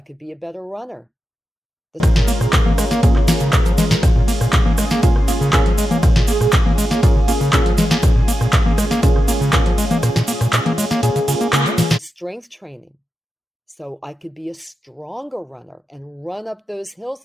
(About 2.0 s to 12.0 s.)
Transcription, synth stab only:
X:1
M:4/4
L:1/8
Q:1/4=120
K:Bbm
V:1 name="Synth stab"
z4 [B,DFA] [B,DFA] z2 | z4 [B,DFA] [B,DFA] [B,DFA] z | z4 [B,DFA] [B,DFA] [B,DFA] z | z4 [B,DFA] [B,DFA] [B,DFA] z |
z4 [B,DFA] [B,DFA] [B,DFA] z |]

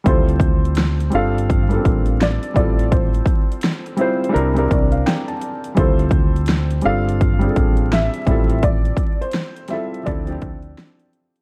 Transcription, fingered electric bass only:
X:1
M:4/4
L:1/16
Q:"Swing 16ths" 1/4=84
K:Dm
V:1 name="Fingered electric bass" clef=bass
D,,6 G,,,4 A,,,3 z A,,,2- | A,,,2 z6 C,,2 C,,2 z4 | D,,6 G,,,4 A,,,3 z A,,,2- | A,,,2 z6 D,,2 D,,2 z4 |]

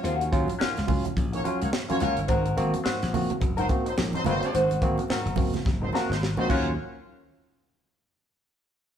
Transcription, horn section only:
X:1
M:4/4
L:1/16
Q:"Swing 16ths" 1/4=107
K:Abmix
V:1 name="Horn section"
z8 z [B,DGd] z [B,DGd] z [B,DGd] [B,DGd]2 | z8 z [G,CEc] z [G,CEc] z [G,CEc] [G,CEc]2 | z8 z [G,CEc] z [G,CEc] z [G,CEc] [B,DGd]2 | z16 |]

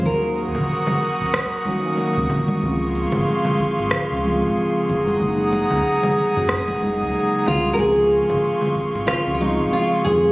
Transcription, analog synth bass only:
X:1
M:4/4
L:1/16
Q:"Swing 16ths" 1/4=93
K:Db
V:1 name="Analog synth bass" clef=bass
E,,3 B,,, z3 E,,, z4 z D,, B,,, z | D,,3 A,,, z3 A,,, z D,,2 A,,, z2 G,,, z | G,,,3 D,, z3 G,, z G,,,2 D,, z2 D,, z | D,,3 A,,, z3 A,,, z D,,2 A,,, z2 F,, z |]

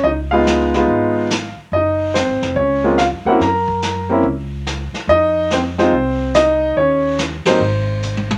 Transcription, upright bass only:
X:1
M:4/4
L:1/8
Q:"Swing" 1/4=143
K:Gblyd
V:1 name="Upright bass" clef=bass
D,,4 A,,,3 z | G,,,2- (3G,,, A,,, F,,, D,,2- (3D,, G,, F,, | G,,4 D,,3 z | F,,4 C,,4 |
E,,3 =A,,, _A,,,4 |]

